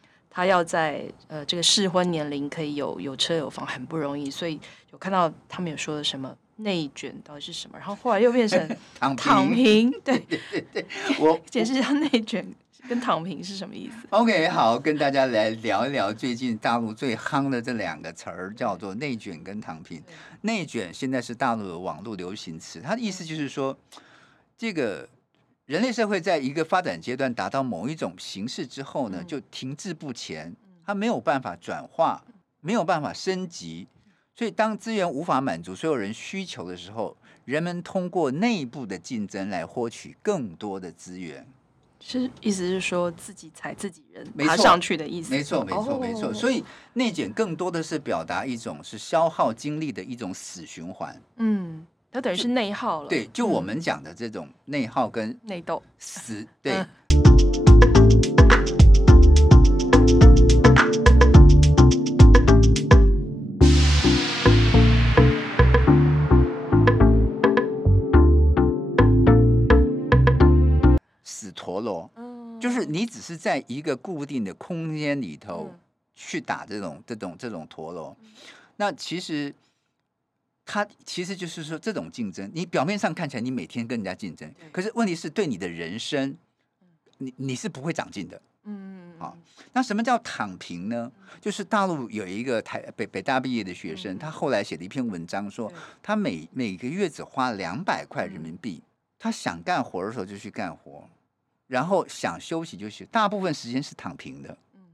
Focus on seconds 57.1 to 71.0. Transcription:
Already playing: D3 C4 F4 A4
57.10 closed hi-hat, shaker
57.25 C2 C4 D4 F4, kick, shaker
57.38 shaker
57.53 shaker
57.66 A1 C4 D4 F4, kick, closed hi-hat, shaker
57.81 cross-stick, shaker
57.95 A1 A3 C#4 G4 A4, shaker
58.10 shaker
58.23 closed hi-hat, shaker
58.38 A3 C#4 G4, kick, cross-stick, shaker
58.52 cross-stick, clap, shaker
58.67 shaker
58.80 G1, kick, closed hi-hat, shaker
58.95 shaker
59.08 D2 D3 C4 D4 F4, kick, shaker
59.23 shaker
59.37 closed hi-hat, shaker
59.51 C2 C4 D4 F4, kick, shaker
59.65 shaker
59.80 shaker
59.93 A1 C4 D4 F4, cross-stick, closed hi-hat, shaker
60.08 shaker
60.21 A#1 A#3 D4 A4, kick, shaker
60.37 shaker
60.50 closed hi-hat, shaker
60.64 C2 A#3 D4 A4, cross-stick, shaker
60.78 clap, shaker
60.93 shaker
61.06 C2, cross-stick, closed hi-hat, shaker
61.21 cross-stick, shaker
61.34 D2 D3 A3 C4 D4 F4, kick, shaker
61.50 shaker
61.63 closed hi-hat, shaker
61.78 C2 C4 D4 F4, shaker
61.91 shaker
62.06 shaker
62.19 A1 C4 D4 F4, kick, closed hi-hat, shaker
62.34 cross-stick, shaker
62.48 A1 G3 A3 C#4 G4, shaker
62.63 shaker
62.76 closed hi-hat, shaker
62.91 A3 C#4 G4, kick, cross-stick, shaker
63.61 D2 D3 C4 D4 F4 A4, downlifter
64.04 C2 C4 D4 F4
64.46 A1 C4 D4 F4, cross-stick
64.74 A#1 A#3 D4 A4
65.17 C2 A#3 D4 A4, cross-stick
65.59 C2, cross-stick
65.74 cross-stick
65.87 D2 D3 C4 D4 F4
66.30 C2 C4 D4 F4
66.72 A1 C4 D4 F4
66.87 cross-stick
67.00 A1 A3 C#4 G4
67.44 A3 C#4 G4, cross-stick
67.57 cross-stick
67.85 G1
68.13 D2 D3 C4 D4 F4, swell
68.57 C2 C4 D4 F4
68.98 A1 C4 D4 F4, cross-stick
69.27 A#1 A#3 D4 A4
69.70 C2 A#3 D4 A4, cross-stick
70.12 C2, cross-stick
70.27 cross-stick
70.40 D2 D3 C4 D4 F4
70.83 C2 C4 D4 F4

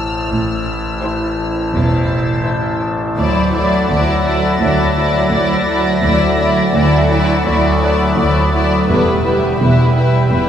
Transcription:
Already playing: A1 E4 C5 A5 E6 F6
0.30 A1 A2 E4 C5 A5
1.03 E3 E4 C5
1.74 E1 E2
2.46 E3 E4 C5
3.17 D2 F#3 E4 A4 D5 E5 F#5 A6
3.54 F#3 E4 D5
3.88 D2 F#3 E4 D5 A#6
4.24 F#3 E4 D5
4.59 D2 F#3 E4 D5
4.96 F#3 E4 D5
5.31 D2 F#3 E4 D5
5.68 F#3 E4 D5
6.01 D2 F#3 E4 A4 D5 E5 F#5
6.37 F#3 E4 D5
6.74 D2 F#3 E4 D5
7.10 F#3 E4 D5
7.36 A6
7.45 D2 F#3 E4 D5
7.81 F#3 E4 D5
8.17 D2 F#3 E4 D5
8.52 F#3 E4 D5
8.87 E1 E2 G3 E4 B4 E5 G5 B5
9.24 G3 E4 B4
9.58 E1 E2 G3 E4 B4
9.94 G3 E4 B4
10.31 E1 E2 G3 E4 B4

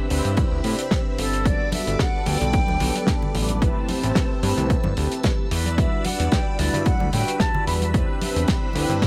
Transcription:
Already playing: C4 B5 E6
0.09 D2 C4 D4 E4 G4 B4, open hi-hat
0.25 G2, closed hi-hat
0.37 kick, closed hi-hat
0.52 D2
0.63 A2 C4 D4 E4 G4 B4, open hi-hat
0.79 closed hi-hat
0.91 kick, snare, closed hi-hat
1.18 G1 A4, open hi-hat
1.33 closed hi-hat
1.45 G3 D4 F#4 A4 B4 D5 D6, kick, closed hi-hat
1.72 E5, open hi-hat, high conga
1.87 G1, closed hi-hat
1.99 F#5, kick, snare, closed hi-hat
2.26 D2 F#3 G3 B3 D4 A4 G5, open hi-hat, high conga
2.41 B1, closed hi-hat, low conga
2.53 kick, closed hi-hat
2.68 D1, high conga
2.79 B1 F#3 G3 B3 D4 A4, open hi-hat, low conga
2.96 closed hi-hat
3.07 kick, snare, closed hi-hat, high conga
3.22 low conga
3.34 A1, open hi-hat
3.49 closed hi-hat, high conga
3.61 A3 C4 E4 G4 B4 A5 E6, kick, closed hi-hat
3.89 open hi-hat, high conga
4.03 A1, closed hi-hat
4.15 kick, snare, closed hi-hat
4.42 G2 A3 C4 E4 G4 B4, open hi-hat, high conga
4.57 C2, closed hi-hat, low conga
4.70 kick, closed hi-hat
4.84 G1, high conga, low conga
4.96 D2 A3 C4 E4 G4 B4, open hi-hat
5.12 closed hi-hat
5.23 kick, snare, closed hi-hat, high conga
5.50 E2 B4 D5 B5 E6, open hi-hat
5.64 closed hi-hat, high conga
5.77 G3 D4 E4 F#4 B4 E5, kick, closed hi-hat
6.04 F#5, open hi-hat, high conga
6.20 E2, closed hi-hat
6.31 G5, kick, snare, closed hi-hat
6.58 D2 G3 D4 E4 F#4 B4 D5, open hi-hat, high conga
6.73 G2, closed hi-hat, low conga
6.85 F#5, kick, closed hi-hat
7.00 D2, high conga
7.12 A2 G3 D4 E4 F#4 B4 G5, open hi-hat, low conga
7.28 closed hi-hat
7.39 A5, kick, snare, closed hi-hat, high conga
7.55 low conga
7.66 E2 B5, open hi-hat
7.82 closed hi-hat, high conga
7.94 C4 D4 E4 G4 B4, kick, closed hi-hat
8.21 open hi-hat, high conga
8.36 E2, closed hi-hat
8.48 kick, snare, closed hi-hat
8.73 D2 C4 D4 E4 G4 B4, open hi-hat, high conga
8.89 G2, closed hi-hat, low conga
9.02 kick, snare, closed hi-hat

